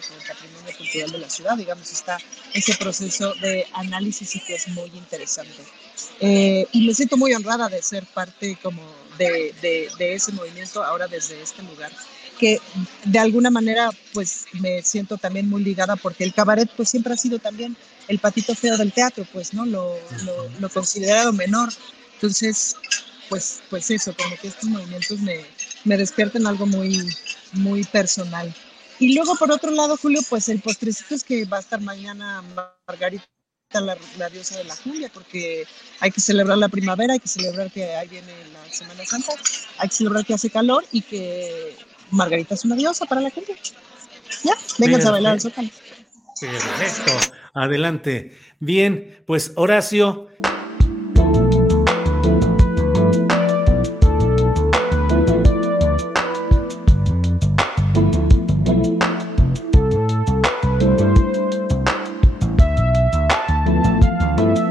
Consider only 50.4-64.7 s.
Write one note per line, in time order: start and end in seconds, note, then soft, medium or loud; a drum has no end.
50.40 51.13 G3 medium
50.40 51.14 A3 medium
50.40 51.14 D4 medium
50.40 51.15 E4 loud
50.45 clap loud
50.45 closed hi-hat medium
50.80 kick loud
50.80 closed hi-hat medium
51.15 51.36 D2 medium
51.15 52.16 F3 loud
51.15 52.16 A3 medium
51.15 52.17 B3 medium
51.15 52.17 E4 loud
51.15 51.89 A4 loud
51.15 kick loud
51.15 closed hi-hat loud
51.15 cabasa soft
51.34 51.64 B1 loud
51.34 closed hi-hat soft
51.34 cabasa soft
51.52 closed hi-hat medium
51.70 51.85 D2 medium
51.70 closed hi-hat soft
51.70 cabasa medium
51.88 52.58 B4 loud
51.88 clap loud
51.88 closed hi-hat loud
51.88 cabasa soft
52.06 52.35 D2 medium
52.06 closed hi-hat soft
52.06 cabasa soft
52.23 52.38 F3 loud
52.23 52.39 A3 medium
52.23 52.39 B3 medium
52.23 52.39 E4 loud
52.23 closed hi-hat medium
52.41 52.56 A1 medium
52.41 52.90 F3 medium
52.41 52.91 A3 medium
52.41 52.91 B3 medium
52.41 52.91 E4 medium
52.41 closed hi-hat soft
52.41 cabasa medium
52.59 53.26 B4 loud
52.59 kick loud
52.59 closed hi-hat loud
52.59 cabasa soft
52.77 52.95 D2 loud
52.77 closed hi-hat soft
52.77 cabasa soft
52.94 53.10 G2 medium
52.94 55.04 F3 loud
52.94 55.05 A3 medium
52.94 55.05 B3 medium
52.94 55.06 E4 loud
52.94 closed hi-hat medium
53.13 closed hi-hat soft
53.13 cabasa medium
53.30 53.81 D5 loud
53.30 clap loud
53.30 closed hi-hat loud
53.30 cabasa soft
53.49 closed hi-hat soft
53.49 cabasa soft
53.66 53.81 B1 loud
53.66 kick medium
53.66 closed hi-hat soft
53.85 closed hi-hat soft
53.85 cabasa medium
54.02 54.21 D2 medium
54.02 54.69 A4 loud
54.02 kick loud
54.02 closed hi-hat loud
54.02 cabasa soft
54.20 54.49 B1 loud
54.20 closed hi-hat soft
54.20 cabasa soft
54.38 closed hi-hat medium
54.56 54.70 D2 medium
54.56 closed hi-hat soft
54.56 cabasa medium
54.73 55.41 B4 loud
54.73 clap loud
54.73 closed hi-hat loud
54.73 cabasa soft
54.91 55.21 D2 medium
54.91 closed hi-hat soft
54.91 cabasa soft
55.08 55.23 F3 medium
55.08 55.23 A3 medium
55.08 55.23 B3 medium
55.08 55.23 E4 medium
55.08 closed hi-hat medium
55.26 55.42 A1 medium
55.26 56.85 F3 medium
55.26 56.85 A3 medium
55.26 56.86 B3 medium
55.26 56.86 E4 loud
55.26 closed hi-hat soft
55.26 cabasa medium
55.45 56.18 D5 loud
55.45 kick loud
55.45 closed hi-hat loud
55.45 cabasa soft
55.63 closed hi-hat soft
55.63 cabasa soft
55.81 55.95 D2 medium
55.81 closed hi-hat medium
55.99 closed hi-hat soft
55.99 cabasa medium
56.17 56.70 B4 medium
56.17 clap loud
56.17 closed hi-hat loud
56.17 cabasa soft
56.35 closed hi-hat soft
56.35 cabasa soft
56.51 kick loud
56.51 closed hi-hat soft
56.70 closed hi-hat soft
56.70 cabasa medium
56.87 57.07 G1 medium
56.87 kick loud
56.87 closed hi-hat loud
56.87 cabasa soft
57.06 57.35 F2 loud
57.06 closed hi-hat soft
57.06 cabasa soft
57.24 closed hi-hat medium
57.42 57.56 G1 medium
57.42 closed hi-hat soft
57.42 cabasa medium
57.59 clap loud
57.59 closed hi-hat loud
57.59 cabasa soft
57.77 58.06 G1 medium
57.77 closed hi-hat soft
57.77 cabasa soft
57.94 58.10 F3 medium
57.94 58.10 A3 medium
57.94 58.10 B3 medium
57.94 58.11 E4 loud
57.94 closed hi-hat medium
58.12 58.27 D2 medium
58.12 58.62 F3 medium
58.12 58.62 A3 medium
58.12 58.62 B3 medium
58.12 58.62 E4 medium
58.12 closed hi-hat soft
58.12 cabasa medium
58.31 kick loud
58.31 closed hi-hat loud
58.31 cabasa soft
58.49 58.66 G1 loud
58.49 closed hi-hat soft
58.49 cabasa soft
58.65 58.81 B1 medium
58.65 59.71 F3 loud
58.65 59.71 A3 medium
58.65 59.72 B3 medium
58.65 59.72 E4 loud
58.65 closed hi-hat medium
58.84 closed hi-hat soft
58.84 cabasa medium
59.02 clap loud
59.02 closed hi-hat medium
59.02 cabasa soft
59.20 closed hi-hat soft
59.20 cabasa soft
59.38 59.53 F1 loud
59.38 kick medium
59.38 closed hi-hat soft
59.56 closed hi-hat soft
59.56 cabasa medium
59.73 59.93 C2 loud
59.73 60.47 A4 loud
59.73 kick loud
59.73 closed hi-hat loud
59.73 cabasa soft
59.91 60.21 A2 loud
59.91 closed hi-hat soft
59.91 cabasa soft
60.09 closed hi-hat medium
60.27 60.42 C2 medium
60.27 closed hi-hat soft
60.27 cabasa medium
60.45 60.82 B4 loud
60.45 clap loud
60.45 closed hi-hat medium
60.45 cabasa soft
60.63 60.92 C2 medium
60.63 closed hi-hat soft
60.63 cabasa soft
60.80 60.94 G3 medium
60.80 60.94 A3 medium
60.80 60.94 D4 medium
60.80 60.95 E4 medium
60.80 61.88 C5 loud
60.80 closed hi-hat medium
60.97 61.13 G2 medium
60.97 62.56 G3 medium
60.97 62.57 A3 medium
60.97 62.57 D4 medium
60.97 62.58 E4 loud
60.97 closed hi-hat soft
60.97 cabasa medium
61.16 kick loud
61.16 closed hi-hat medium
61.16 cabasa soft
61.34 closed hi-hat soft
61.34 cabasa soft
61.52 closed hi-hat medium
61.70 61.85 C2 loud
61.70 closed hi-hat soft
61.70 cabasa medium
61.88 clap loud
61.88 closed hi-hat medium
61.88 cabasa soft
62.06 closed hi-hat soft
62.06 cabasa soft
62.23 kick loud
62.23 closed hi-hat soft
62.41 62.56 A1 medium
62.41 closed hi-hat soft
62.41 cabasa soft
62.59 62.79 D2 medium
62.59 63.32 E5 loud
62.59 kick loud
62.59 closed hi-hat loud
62.59 cabasa soft
62.77 63.06 B1 loud
62.77 closed hi-hat soft
62.77 cabasa soft
62.95 closed hi-hat medium
63.13 63.27 D2 medium
63.13 closed hi-hat soft
63.13 cabasa medium
63.31 64.02 A5 loud
63.31 clap loud
63.31 closed hi-hat medium
63.31 cabasa soft
63.49 63.78 D2 medium
63.49 closed hi-hat soft
63.49 cabasa soft
63.65 63.81 F3 loud
63.65 63.81 A3 medium
63.65 63.82 B3 medium
63.65 63.82 E4 loud
63.65 closed hi-hat medium
63.83 63.99 A1 medium
63.83 64.34 E3 medium
63.83 64.33 F3 medium
63.83 64.33 A3 medium
63.83 64.34 B3 medium
63.83 closed hi-hat soft
63.83 cabasa medium
64.02 64.35 F5 loud
64.02 muted slap bass stroke soft
64.02 kick loud
64.02 closed hi-hat medium
64.02 cabasa soft
64.20 64.38 D2 loud
64.20 closed hi-hat soft
64.20 cabasa soft
64.36 64.53 G2 loud
64.36 64.71 F3 loud
64.36 64.71 A3 medium
64.36 64.71 B3 medium
64.36 64.71 E4 loud
64.36 64.71 E5 medium
64.36 closed hi-hat medium
64.56 closed hi-hat soft
64.56 cabasa medium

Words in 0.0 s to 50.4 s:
como patrimonio cultural de la ciudad. Digamos, está ese proceso de análisis y que es muy interesante. Eh, y me siento muy honrada de ser parte como de, de, ese movimiento ahora desde este lugar que de alguna manera pues me siento también muy ligada porque el cabaret pues siempre ha sido también el patito feo del teatro pues no lo, lo, lo considerado menor. Entonces pues pues eso como que estos movimientos me, me despiertan algo muy muy personal. Y luego por otro lado Julio pues el postrecito es que va a estar mañana Margarita la, diosa de la Julia, porque hay que celebrar la primavera, hay que celebrar que ahí viene la Semana Santa, hay que celebrar que hace calor y que Margarita es una diosa para la gente. Ya, vengan a bailar al Zócalo. Perfecto, adelante. Bien, pues Horacio,